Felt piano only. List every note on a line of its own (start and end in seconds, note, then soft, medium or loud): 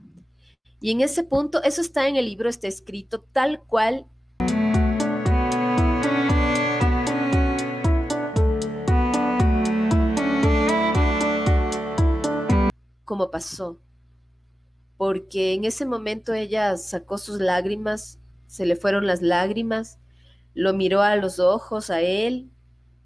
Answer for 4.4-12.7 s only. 4.74 4.87 F#4 medium
5.00 5.13 D4 medium
5.25 5.52 F#4 medium
5.78 5.91 E4 medium
6.04 6.17 D4 medium
6.29 6.56 B3 medium
6.81 6.94 F#4 medium
7.07 7.20 D4 medium
7.33 7.59 F#4 medium
7.84 7.98 E4 medium
8.10 8.23 D4 medium
8.36 8.63 A3 medium
8.88 9.01 F#4 medium
9.14 9.27 D4 medium
9.40 9.66 F#4 medium
9.91 10.04 E4 medium
10.17 10.30 D4 medium
10.43 10.70 A3 medium
10.95 11.08 F#4 medium
11.21 11.34 D4 medium
11.46 11.73 F#4 medium
11.98 12.11 E4 medium
12.24 12.37 D4 medium
12.49 12.70 B3 medium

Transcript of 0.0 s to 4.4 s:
Y en ese punto, eso está en el libro, está escrito tal cual